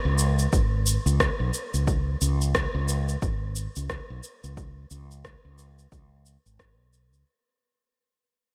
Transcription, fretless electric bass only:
0.05 C#2
0.53 G#1
1.06 C#2
1.40 B1
1.74 C#2
2.21 C#2
2.74 C#2
3.22 G#1
3.77 C#2
4.10 B1
4.44 C#2
4.91 C#2
5.45 C#2
5.92 C#2
6.46 G#1
6.79 B1
7.13 C#2

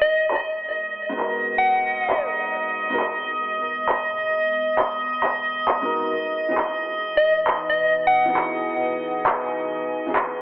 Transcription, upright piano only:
1.09 G#2 B3 D#4
1.15 F#4 A#4
2.90 G#2 B3 D#4 F#4
2.94 A#4
5.81 G#2 B3 D#4 F#4 A#4
6.49 E3 B3 D#4 F#4 G#4
8.25 E3 B3
8.29 D#4 F#4 G#4
10.06 E3 B3 D#4 F#4 G#4

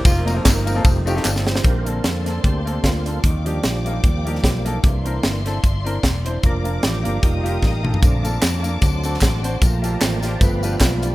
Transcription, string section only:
1.63 D5 F5 A5 C6
3.23 D5 G5 D6
4.84 D5 E5 C6
6.43 F5 A#5 D6
7.23 G5 D#6
8.02 A5 D6
8.82 F#5 C6
9.63 F5 G5 A5 A#5
10.41 D5 B5

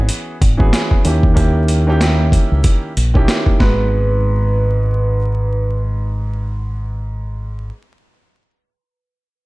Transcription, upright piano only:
Already playing: E3 B3 C#4 F#4 G#4
0.57 E3 B3 C#4 F#4 G#4
1.04 D#3 A#3 C#4 E4 G4
1.34 D#3 A#3 C#4 E4 G4
1.87 D#3 A#3 C#4 E4 G4
1.99 D#3 A#3 C#4 E4 G4
3.14 D#3 A#3 C#4 E4 G4
3.59 G#2 G#3 B3 F#4 B4

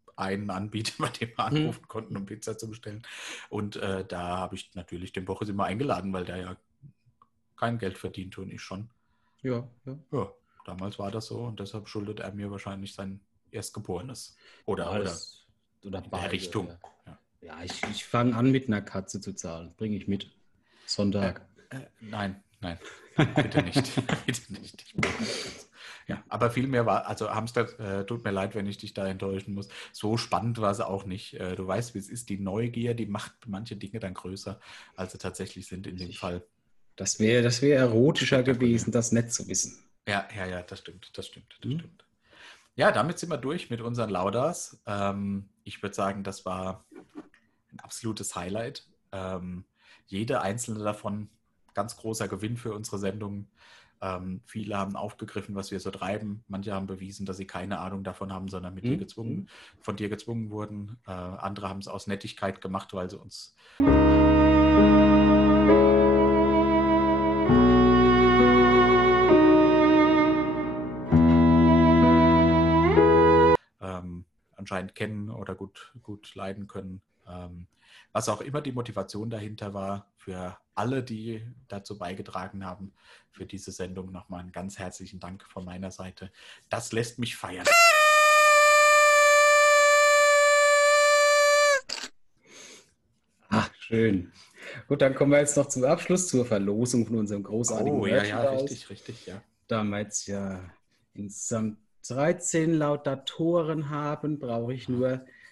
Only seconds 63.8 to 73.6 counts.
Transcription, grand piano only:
Already playing: G#4 C#5
63.87 C#2
64.77 G#3
65.68 G#4 C#5
67.49 B1
68.39 B3
69.31 D#4 F#4
71.12 E2
72.02 B3
72.96 E4 G#4

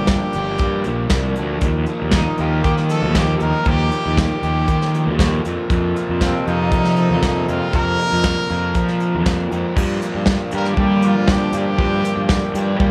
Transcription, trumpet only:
0.10 G4
2.14 D#4
2.41 F4
2.63 G4
2.90 A4
3.17 G4
3.37 A4
3.42 A#4
3.68 G4
4.20 G4
6.25 C4
6.47 D#4
7.49 F4
7.75 A#4
10.56 A#4
10.68 G4
10.80 G4
11.05 F4
11.31 G4
11.57 G4

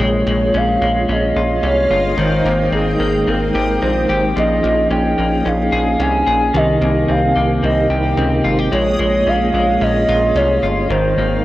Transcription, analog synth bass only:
0.00 A#1
0.27 A#1
0.54 A#1
0.82 A#1
1.09 A#1
1.36 A#1
1.63 C2
1.90 G1
2.18 G#1
2.45 G#1
2.72 G#1
3.00 G#1
3.28 G#1
3.55 G#1
3.82 A#1
4.10 G#1
4.37 A#1
4.64 A#1
4.91 A#1
5.19 A#1
5.46 A#1
5.72 A#1
6.00 C2
6.27 A#1
6.54 C2
6.81 C2
7.09 C2
7.36 C2
7.63 C2
7.90 C2
8.18 C#2
8.45 G#1
8.72 A#1
8.99 A#1
9.27 A#1
9.54 A#1
9.81 A#1
10.08 A#1
10.35 C2
10.63 G1
10.90 G#1
11.18 G#1

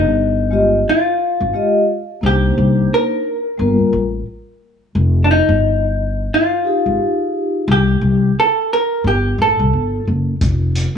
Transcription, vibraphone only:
0.51 G#3 F4 G4 D#5
1.53 G#3 F4 G4 D#5
2.21 A#3 D4 D#4 C5
3.58 G3 A#3 F4 A#4
6.64 D#4 F4 G4 G#4

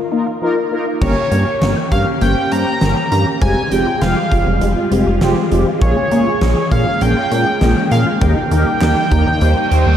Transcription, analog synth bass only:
1.02 G1
1.32 G2
1.62 G1
1.92 G2
2.22 G1
2.52 G2
2.82 G1
3.12 G2
3.42 F1
3.72 F1
4.02 F1
4.32 F1
4.47 F1
4.62 F1
4.92 F1
5.07 F1
5.22 F1
5.52 F1
5.81 A#1
6.12 A#2
6.42 A#1
6.72 A#2
7.02 A#1
7.32 A#2
7.61 A#1
7.91 A#2
8.22 D#2
8.51 D#2
8.82 D#2
9.12 D#2
9.27 D#2
9.42 D#2
9.71 D#2
9.87 D#2

